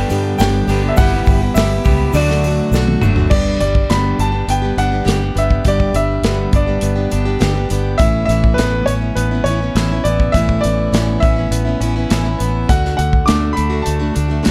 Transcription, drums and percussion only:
0.10 open hi-hat, shaker
0.39 snare, open hi-hat, shaker
0.68 open hi-hat, shaker
0.97 kick, open hi-hat, shaker
1.26 kick, open hi-hat, shaker
1.56 snare, open hi-hat, shaker
1.84 kick, open hi-hat, shaker
2.13 open hi-hat, shaker
2.30 snare
2.43 open hi-hat, shaker
2.73 snare, shaker
2.88 high tom
3.02 mid tom, shaker
3.16 floor tom
3.31 kick, crash
3.60 closed hi-hat
3.75 kick
3.90 snare, closed hi-hat
4.19 closed hi-hat
4.49 closed hi-hat
4.78 closed hi-hat
5.08 snare, closed hi-hat
5.37 closed hi-hat
5.51 kick
5.65 kick, closed hi-hat
5.80 kick
5.94 closed hi-hat
6.24 snare, closed hi-hat
6.53 kick, closed hi-hat
6.81 closed hi-hat
7.12 closed hi-hat
7.41 snare, closed hi-hat
7.70 closed hi-hat
7.99 kick, closed hi-hat
8.29 closed hi-hat
8.44 kick
8.58 snare, closed hi-hat
8.88 closed hi-hat
9.17 closed hi-hat
9.46 closed hi-hat
9.76 snare, closed hi-hat
10.05 closed hi-hat
10.20 kick
10.34 kick, closed hi-hat
10.49 kick
10.64 closed hi-hat
10.94 snare, closed hi-hat
11.23 kick, closed hi-hat
11.52 closed hi-hat
11.81 closed hi-hat
12.10 snare, closed hi-hat
12.40 closed hi-hat
12.69 kick, closed hi-hat
12.85 snare
12.99 closed hi-hat
13.13 kick
13.28 snare, closed hi-hat
13.57 closed hi-hat
13.86 closed hi-hat
14.16 closed hi-hat
14.45 snare, closed hi-hat

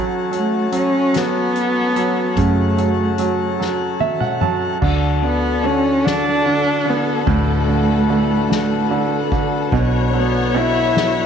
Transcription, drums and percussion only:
0.33 closed hi-hat
0.72 closed hi-hat
1.14 snare, closed hi-hat
1.56 closed hi-hat
1.96 closed hi-hat
2.37 kick, closed hi-hat
2.78 closed hi-hat
3.18 closed hi-hat
3.61 snare
4.00 high tom
4.21 mid tom
4.41 mid tom
4.82 kick, crash
5.23 ride
5.63 ride
6.05 snare, ride
6.46 ride
6.87 ride
7.27 kick, ride
7.68 ride
8.08 ride
8.50 snare, ride
8.91 ride
9.32 kick, ride
9.72 kick, ride
10.13 ride
10.97 snare

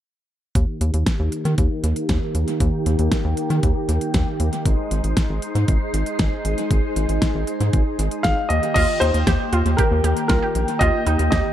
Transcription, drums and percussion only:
0.55 kick, closed hi-hat
0.81 closed hi-hat
0.94 closed hi-hat
1.06 kick, snare, closed hi-hat
1.32 closed hi-hat
1.45 closed hi-hat
1.58 kick, closed hi-hat
1.84 closed hi-hat
1.96 closed hi-hat
2.09 kick, snare, closed hi-hat
2.35 closed hi-hat
2.48 closed hi-hat
2.60 kick, closed hi-hat
2.86 closed hi-hat
2.99 closed hi-hat
3.12 kick, snare, closed hi-hat
3.37 closed hi-hat
3.50 closed hi-hat
3.63 kick, closed hi-hat
3.89 closed hi-hat
4.01 closed hi-hat
4.14 kick, snare, closed hi-hat
4.40 closed hi-hat
4.53 closed hi-hat
4.66 kick, closed hi-hat
4.91 closed hi-hat
5.04 closed hi-hat
5.17 kick, snare, closed hi-hat
5.42 closed hi-hat
5.55 closed hi-hat
5.68 kick, closed hi-hat
5.94 closed hi-hat
6.06 closed hi-hat
6.19 kick, snare, closed hi-hat
6.45 closed hi-hat
6.58 closed hi-hat
6.71 kick, closed hi-hat
6.96 closed hi-hat
7.09 closed hi-hat
7.22 kick, snare, closed hi-hat
7.47 closed hi-hat
7.61 closed hi-hat
7.73 kick, closed hi-hat
7.99 closed hi-hat
8.11 closed hi-hat
8.24 kick, snare, closed hi-hat
8.50 closed hi-hat
8.63 closed hi-hat
8.76 kick, closed hi-hat, crash
9.02 closed hi-hat
9.14 closed hi-hat
9.27 kick, snare, closed hi-hat
9.53 closed hi-hat
9.66 closed hi-hat
9.78 kick, closed hi-hat
10.04 closed hi-hat
10.17 closed hi-hat
10.29 kick, snare, closed hi-hat
10.55 closed hi-hat
10.68 closed hi-hat
10.81 kick, closed hi-hat
11.07 closed hi-hat
11.19 closed hi-hat
11.32 kick, snare, closed hi-hat

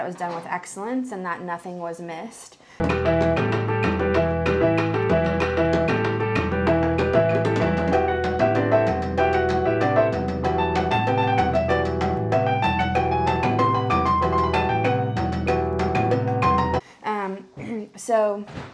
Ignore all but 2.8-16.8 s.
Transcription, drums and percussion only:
2.84 low bongo
2.89 high bongo, high conga, high timbale, claves
3.06 high bongo, high conga, high timbale
3.21 high bongo, high conga, low timbale
3.36 high bongo, high conga, low conga, high timbale, claves
3.52 high bongo, high conga, low conga, high timbale
3.68 high bongo, high conga
3.83 high bongo, low bongo, high conga, high timbale, low timbale, claves
3.99 high conga
4.14 high bongo, high timbale
4.31 high bongo, high conga
4.46 high bongo, high conga, high timbale, low timbale, claves
4.62 high bongo, high conga
4.77 high bongo, high conga, high timbale, claves
4.93 high bongo, high conga, high timbale
5.09 high bongo, low bongo, high conga, low timbale
5.25 high conga, high timbale
5.40 high bongo, high conga, high timbale, claves
5.57 high bongo, high conga, high timbale
5.73 high bongo, high conga, low timbale
5.88 high bongo, high conga, low conga, high timbale, claves
6.05 high bongo, high conga, low conga, high timbale
6.20 high bongo, high conga
6.35 high bongo, low bongo, high conga, high timbale, low timbale, claves
6.52 high conga
6.67 high bongo, high timbale
6.83 high bongo, high timbale
6.98 high bongo, high conga, claves
7.13 high bongo, high conga, low timbale
7.29 high conga, low timbale, claves
7.35 high bongo
7.45 high bongo, low timbale
7.56 low bongo
7.61 high conga, low timbale
7.77 low bongo, high conga, low timbale
7.88 low bongo
7.93 cowbell, low agogo
8.08 high conga
8.24 cowbell, high conga, low timbale, low agogo
8.39 high conga, low conga, low agogo
8.55 cowbell, high conga, low conga
8.72 high conga, low agogo
8.87 cowbell, high conga, low timbale, low agogo
9.02 cowbell, high conga
9.18 cowbell, high conga, low agogo
9.33 cowbell, high conga
9.49 cowbell, high conga, low timbale, low agogo
9.65 high conga
9.81 cowbell, high conga, low agogo
9.97 high conga
10.12 cowbell, high conga, low timbale, low agogo
10.28 cowbell, high conga
10.44 cowbell, high conga, low agogo
10.60 high conga
10.75 cowbell, high conga, low timbale, low agogo
10.91 high conga, low conga, low agogo
11.07 cowbell, high conga
11.22 high conga, low agogo
11.38 cowbell, high conga, low timbale, low agogo
11.54 cowbell, high conga
11.69 cowbell, high conga, low agogo
11.85 cowbell, high conga
12.01 cowbell, high conga, low timbale, low agogo
12.16 high conga
12.32 cowbell, high conga, low agogo
12.49 high conga
12.64 cowbell, high conga, low timbale, low agogo
12.79 cowbell, high conga
12.95 cowbell, low agogo, claves
13.12 high conga
13.27 cowbell, high conga, low timbale, low agogo
13.43 high conga, low conga, low agogo, claves
13.59 cowbell, high conga, low conga
13.75 high conga, low agogo
13.90 cowbell, high conga, low timbale, low agogo, claves
14.06 cowbell, high conga
14.22 cowbell, high conga, low agogo
14.38 cowbell, high conga
14.54 cowbell, high conga, low timbale, low agogo, claves
14.70 high conga
14.84 cowbell, high conga, low agogo, claves
15.01 high conga
15.17 cowbell, high conga, low timbale, low agogo
15.32 cowbell, high conga
15.47 cowbell, low agogo, claves
15.65 high conga
15.79 cowbell, high conga, low timbale, low agogo
15.95 high conga, low conga, low agogo, claves
16.11 cowbell, high conga, low conga
16.27 high conga, low agogo
16.42 cowbell, high conga, low timbale, low agogo, claves
16.58 cowbell, high conga
16.74 cowbell, high conga, low agogo

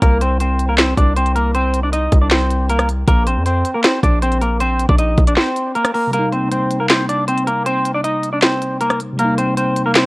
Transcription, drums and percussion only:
0.02 kick, closed hi-hat
0.21 closed hi-hat
0.40 closed hi-hat
0.59 closed hi-hat
0.78 snare, clap, closed hi-hat
0.97 kick, closed hi-hat
1.17 closed hi-hat
1.26 closed hi-hat
1.36 closed hi-hat
1.55 closed hi-hat
1.74 closed hi-hat
1.93 closed hi-hat
2.12 kick, closed hi-hat
2.30 snare, clap, closed hi-hat
2.51 closed hi-hat
2.69 closed hi-hat
2.79 cross-stick, closed hi-hat
2.89 closed hi-hat
3.08 kick, closed hi-hat
3.27 closed hi-hat
3.46 closed hi-hat
3.65 closed hi-hat
3.83 snare, clap, closed hi-hat
4.03 kick, closed hi-hat
4.22 closed hi-hat
4.32 closed hi-hat
4.42 closed hi-hat
4.60 closed hi-hat
4.80 closed hi-hat
4.89 kick
4.99 closed hi-hat
5.18 kick, closed hi-hat
5.27 closed hi-hat
5.36 snare, clap, closed hi-hat
5.56 closed hi-hat
5.75 closed hi-hat
5.85 cross-stick, closed hi-hat
5.95 open hi-hat
6.13 closed hi-hat
6.33 closed hi-hat
6.52 closed hi-hat
6.71 closed hi-hat
6.89 snare, clap, closed hi-hat
7.09 closed hi-hat
7.28 closed hi-hat
7.38 closed hi-hat
7.47 closed hi-hat
7.66 closed hi-hat
7.85 closed hi-hat
8.04 closed hi-hat
8.23 closed hi-hat
8.42 snare, clap, closed hi-hat
8.62 closed hi-hat
8.81 closed hi-hat
8.90 cross-stick, closed hi-hat
9.00 closed hi-hat
9.19 closed hi-hat
9.38 closed hi-hat
9.57 closed hi-hat
9.76 closed hi-hat
9.95 snare, clap, closed hi-hat

